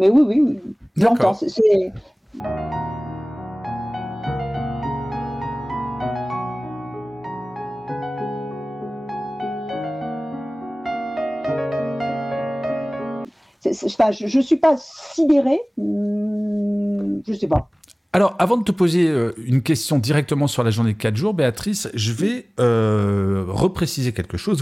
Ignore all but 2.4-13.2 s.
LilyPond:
<<
  \new Staff \with { instrumentName = "Grand piano" } { \time 3/4 \key des \mixolydian \tempo 4 = 100 << { ees''16 f''16 bes''4. aes''8 ges''8 | ges''16 f''16 ges''8 bes''8 aes''8 bes''8 ces'''8 | fis''16 gis''16 cis'''4. bes''8 gis''8 | aes''16 ges''16 aes''8 r4 aes''8 ges''8 |
ges''16 f''16 ges''8 r4 f''8 ees''8 | ees''16 des''16 ees''8 f''8 des''8 ees''8 des''8 | } \\ { ges'8 ges''4. r4 | bes'4. r4. | dis''8 gis''4. r4 | ces''4. r4. |
des''4. r4. | bes'4. r4 aes'8 | } >> }
  \new Staff \with { instrumentName = "Grand piano" } { \clef bass \time 3/4 \key des \mixolydian ees,8 bes,8 ees8 ges8 bes,8 ges8 | des,8 bes,8 des8 bes8 bes,8 bes8 | b,8 fis8 dis'8 gis'8 fis8 gis'8 | des8 aes8 ges'8 aes8 ges'8 aes8 |
ees8 bes8 des'8 ges'8 bes8 ges'8 | des8 bes8 des'8 bes8 des'8 bes8 | }
>>